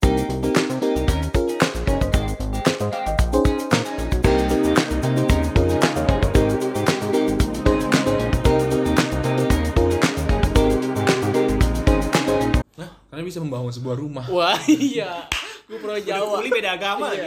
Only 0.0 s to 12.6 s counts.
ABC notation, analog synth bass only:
X:1
M:4/4
L:1/16
Q:1/4=114
K:Cphr
V:1 name="Analog synth bass" clef=bass
C,,2 C,,2 C, C, z C,, E,,2 z3 B,,, _G,,, =G,,, | A,,,2 A,,,2 A,, A,, z A,,, B,,,2 z2 B,, z B,,, _C,, | C,,3 E,, z C,, C,2 E,,2 F,,2 z E,, _G,,, =G,,, | A,,,2 z A,, A,, A,, z A,,, B,,,2 A,,,2 z A,,, B,,, _C,, |
C,,3 E,, z C,, C,2 E,,2 F,,2 z E,, _G,,, =G,,, | A,,,2 z A,, A,, A,, z A,,, B,,,2 A,,,2 z A,,, B,,, _C,, |]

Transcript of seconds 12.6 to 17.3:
Nah, karena bisa membangun sebuah rumah. wah iya gue pro Jawa kuli beda agama Iya.